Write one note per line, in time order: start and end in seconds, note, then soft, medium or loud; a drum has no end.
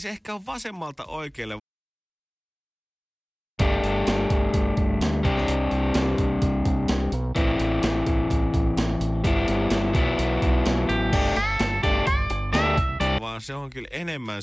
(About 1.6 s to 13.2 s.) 3.59 3.80 G1 medium
3.59 5.22 G3 medium
3.59 5.23 A3 medium
3.59 5.23 D4 medium
3.59 5.24 G4 medium
3.59 kick medium
3.59 closed hi-hat medium
3.83 4.03 G1 medium
3.83 closed hi-hat medium
4.07 4.27 G1 medium
4.07 snare loud
4.07 closed hi-hat medium
4.30 4.50 G1 medium
4.30 kick medium
4.30 closed hi-hat medium
4.54 4.74 G1 medium
4.54 kick medium
4.54 closed hi-hat medium
4.77 4.98 G1 medium
4.77 kick medium
4.77 closed hi-hat medium
5.00 5.21 D2 medium
5.00 snare medium
5.00 closed hi-hat medium
5.23 5.45 C2 medium
5.23 7.11 G3 medium
5.23 7.11 C4 medium
5.23 7.12 D4 medium
5.23 7.12 G4 medium
5.23 kick medium
5.23 closed hi-hat soft
5.37 snare soft
5.48 5.68 C2 medium
5.48 closed hi-hat medium
5.71 5.92 C2 medium
5.71 closed hi-hat medium
5.94 6.15 C2 medium
5.94 snare loud
5.94 closed hi-hat medium
6.18 kick medium
6.18 closed hi-hat soft
6.42 6.62 C2 medium
6.42 kick medium
6.42 closed hi-hat medium
6.65 6.86 C2 medium
6.65 kick medium
6.65 closed hi-hat medium
6.88 7.10 C2 medium
6.88 snare loud
6.88 closed hi-hat medium
7.12 7.33 B1 medium
7.12 closed hi-hat soft
7.35 7.57 A1 medium
7.35 9.22 E3 medium
7.35 9.23 C4 medium
7.35 9.24 E4 medium
7.35 kick loud
7.35 closed hi-hat medium
7.60 7.80 A1 medium
7.60 closed hi-hat medium
7.83 8.04 A1 medium
7.83 snare loud
7.83 closed hi-hat medium
8.06 8.27 A1 medium
8.06 kick medium
8.06 closed hi-hat medium
8.30 8.51 A1 medium
8.30 kick medium
8.30 closed hi-hat medium
8.54 8.74 A1 medium
8.54 kick medium
8.54 closed hi-hat medium
8.77 8.97 A1 medium
8.77 snare loud
8.77 closed hi-hat medium
9.00 9.21 A1 medium
9.00 closed hi-hat soft
9.24 9.45 G1 medium
9.24 9.93 G3 medium
9.24 9.94 B3 medium
9.24 9.94 E4 medium
9.24 kick medium
9.24 closed hi-hat medium
9.48 9.69 G1 medium
9.48 closed hi-hat medium
9.71 9.92 G1 medium
9.71 snare medium
9.71 closed hi-hat medium
9.93 10.16 B1 medium
9.93 11.10 F#3 medium
9.93 11.11 B3 loud
9.93 11.12 E4 medium
9.93 kick loud
9.93 closed hi-hat medium
10.19 10.39 B1 medium
10.19 closed hi-hat medium
10.42 10.63 B1 medium
10.42 kick medium
10.42 closed hi-hat soft
10.65 10.86 B1 medium
10.65 snare loud
10.65 closed hi-hat medium
10.89 11.10 A1 medium
10.89 11.33 G4 medium
10.89 closed hi-hat soft
11.13 11.33 G1 medium
11.13 11.36 A3 medium
11.13 11.36 D4 medium
11.13 11.36 G4 medium
11.13 kick loud
11.13 closed hi-hat medium
11.13 crash medium
11.36 11.57 G1 medium
11.36 11.83 A4 medium
11.36 muted overdriven electric guitar stroke soft
11.36 closed hi-hat medium
11.59 11.81 G1 medium
11.59 muted overdriven electric guitar stroke soft
11.59 snare medium
11.59 closed hi-hat medium
11.83 12.04 G1 medium
11.83 12.05 A3 medium
11.83 12.06 D4 medium
11.83 12.06 G4 medium
11.83 12.06 D5 medium
11.83 kick medium
11.83 closed hi-hat medium
12.07 12.27 G1 medium
12.07 12.52 D5 medium
12.07 muted overdriven electric guitar stroke soft
12.07 kick medium
12.07 closed hi-hat medium
12.30 12.51 G1 medium
12.30 muted overdriven electric guitar stroke soft
12.30 closed hi-hat medium
12.53 12.74 D2 medium
12.53 12.77 A3 medium
12.53 12.77 D4 medium
12.53 12.76 G4 medium
12.53 13.00 E5 loud
12.53 snare loud
12.53 closed hi-hat medium
12.77 12.98 C2 medium
12.77 muted overdriven electric guitar stroke soft
12.77 kick medium
12.77 closed hi-hat medium
13.00 13.19 C2 medium
13.00 13.19 G3 medium
13.00 13.19 C4 medium
13.00 13.19 D4 medium
13.00 13.19 G4 medium
13.00 13.19 D5 medium
13.00 closed hi-hat medium